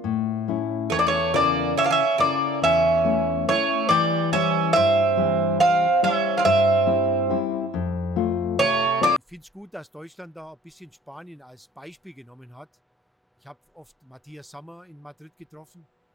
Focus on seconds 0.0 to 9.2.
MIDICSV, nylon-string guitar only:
0, 0, Header, 1, 2, 480
1, 0, Start_track
1, 0, Tempo, 852273
1, 31, Time_signature, 9, 3, 24, 8
1, 5161, End_track
2, 0, Start_track
2, 0, Title_t, "Nylon-string guitar"
2, 0, Program_c, 0, 24
2, 22, Note_on_c, 0, 45, 67
2, 270, Note_on_c, 0, 57, 47
2, 273, Note_on_c, 0, 61, 45
2, 276, Note_on_c, 0, 64, 52
2, 493, Note_off_c, 0, 45, 0
2, 508, Note_on_c, 0, 40, 66
2, 655, Note_off_c, 0, 61, 0
2, 656, Note_off_c, 0, 57, 0
2, 658, Note_off_c, 0, 64, 0
2, 753, Note_on_c, 0, 49, 46
2, 754, Note_on_c, 0, 69, 53
2, 759, Note_on_c, 0, 64, 59
2, 976, Note_off_c, 0, 40, 0
2, 1136, Note_off_c, 0, 69, 0
2, 1137, Note_off_c, 0, 49, 0
2, 1140, Note_off_c, 0, 64, 0
2, 1234, Note_on_c, 0, 49, 41
2, 1235, Note_on_c, 0, 69, 52
2, 1242, Note_on_c, 0, 64, 51
2, 1476, Note_on_c, 0, 40, 57
2, 1617, Note_off_c, 0, 69, 0
2, 1618, Note_off_c, 0, 49, 0
2, 1622, Note_off_c, 0, 64, 0
2, 1716, Note_on_c, 0, 57, 53
2, 1719, Note_on_c, 0, 61, 48
2, 1723, Note_on_c, 0, 64, 56
2, 1940, Note_off_c, 0, 40, 0
2, 1956, Note_off_c, 0, 57, 0
2, 1958, Note_off_c, 0, 61, 0
2, 1959, Note_off_c, 0, 64, 0
2, 1963, Note_on_c, 0, 57, 47
2, 1965, Note_on_c, 0, 61, 41
2, 1966, Note_on_c, 0, 64, 51
2, 2151, Note_off_c, 0, 57, 0
2, 2152, Note_off_c, 0, 61, 0
2, 2152, Note_off_c, 0, 64, 0
2, 2197, Note_on_c, 0, 52, 74
2, 2434, Note_on_c, 0, 55, 50
2, 2439, Note_on_c, 0, 64, 54
2, 2441, Note_on_c, 0, 72, 40
2, 2660, Note_off_c, 0, 52, 0
2, 2682, Note_on_c, 0, 43, 66
2, 2817, Note_off_c, 0, 55, 0
2, 2821, Note_off_c, 0, 64, 0
2, 2821, Note_off_c, 0, 72, 0
2, 2912, Note_on_c, 0, 55, 50
2, 2913, Note_on_c, 0, 60, 44
2, 2917, Note_on_c, 0, 52, 55
2, 3143, Note_off_c, 0, 43, 0
2, 3296, Note_off_c, 0, 60, 0
2, 3297, Note_off_c, 0, 55, 0
2, 3299, Note_off_c, 0, 52, 0
2, 3393, Note_on_c, 0, 55, 56
2, 3396, Note_on_c, 0, 64, 58
2, 3397, Note_on_c, 0, 72, 48
2, 3631, Note_on_c, 0, 43, 61
2, 3777, Note_off_c, 0, 55, 0
2, 3779, Note_off_c, 0, 64, 0
2, 3779, Note_off_c, 0, 72, 0
2, 3867, Note_on_c, 0, 55, 56
2, 3868, Note_on_c, 0, 60, 46
2, 3870, Note_on_c, 0, 64, 54
2, 4097, Note_off_c, 0, 43, 0
2, 4103, Note_off_c, 0, 60, 0
2, 4104, Note_off_c, 0, 55, 0
2, 4108, Note_off_c, 0, 64, 0
2, 4110, Note_on_c, 0, 55, 53
2, 4112, Note_on_c, 0, 60, 47
2, 4115, Note_on_c, 0, 64, 58
2, 4303, Note_off_c, 0, 55, 0
2, 4303, Note_off_c, 0, 60, 0
2, 4306, Note_off_c, 0, 64, 0
2, 4357, Note_on_c, 0, 41, 67
2, 4596, Note_on_c, 0, 57, 51
2, 4599, Note_on_c, 0, 65, 49
2, 4820, Note_off_c, 0, 41, 0
2, 4838, Note_on_c, 0, 48, 68
2, 4978, Note_off_c, 0, 57, 0
2, 4980, Note_off_c, 0, 65, 0
2, 5075, Note_on_c, 0, 60, 44
2, 5075, Note_on_c, 0, 69, 49
2, 5078, Note_on_c, 0, 65, 57
2, 5161, Note_off_c, 0, 48, 0
2, 5161, Note_off_c, 0, 60, 0
2, 5161, Note_off_c, 0, 65, 0
2, 5161, Note_off_c, 0, 69, 0
2, 5161, End_track
0, 0, End_of_file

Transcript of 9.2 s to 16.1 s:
ich finde es gut, dass Deutschland da ein bisschen Spanien als Beispiel genommen hat. Ich habe oft Matthias Sammer in Madrid getroffen.